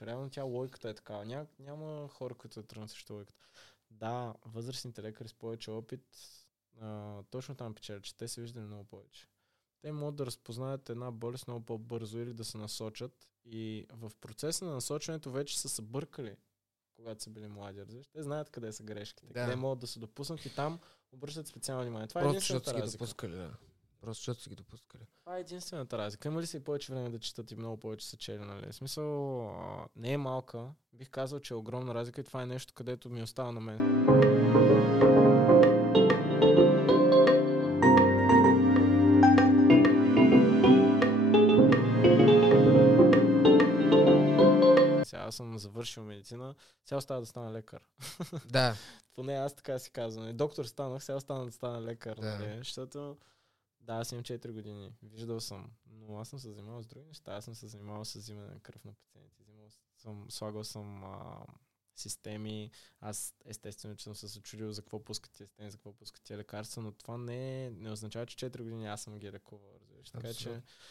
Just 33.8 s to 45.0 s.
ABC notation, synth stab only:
X:1
M:4/4
L:1/16
Q:"Swing 16ths" 1/4=128
K:Dm
V:1 name="Synth stab"
z2 [_D_E_ABc]4 [DEABc] [DEAB_d] z2 [DEABc] [DEABc] [DEABc] z [=D=EFGc]2- | [DEFGc]2 [DEFGc] z3 [DEFGc] [DEFGc] z2 [DEFGc] z4 z | z2 [CFGBc]4 [CFGAB] [CFGAB] z8 | z2 [CDGA=B] z3 [CDGAB] [CDGAB] z2 [CDGAB] z4 z |
z2 [_D_E_ABc]4 [DEABc] [DEAB_d] z2 [DEABc] [DEABc] [DEABc] z [=D=EFGc]2- | [DEFGc]2 [DEFGc] z3 [DEFGc] [DEFGc] z2 [DEFGc] z4 z |]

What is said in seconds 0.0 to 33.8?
Реално тя логиката е такава. Ня, няма хора, които да тръгнат срещу логиката. Да, възрастните лекари с повече опит, а, точно там печелят, че те са виждали много повече. Те могат да разпознаят една болест много по-бързо или да се насочат. И в процеса на насочването вече са се бъркали, когато са били млади. Разбираш? Те знаят къде са грешките, Да. къде могат да се допуснат и там обръщат специално внимание. Това е просто защото единствената са ги допускали, да. Просто защото са ги допускали. Това е единствената разлика. Има ли си повече време да четат и много повече са чели, нали? В смисъл, а, не е малка. Бих казал, че е огромна разлика и това е нещо, където ми остава на мен.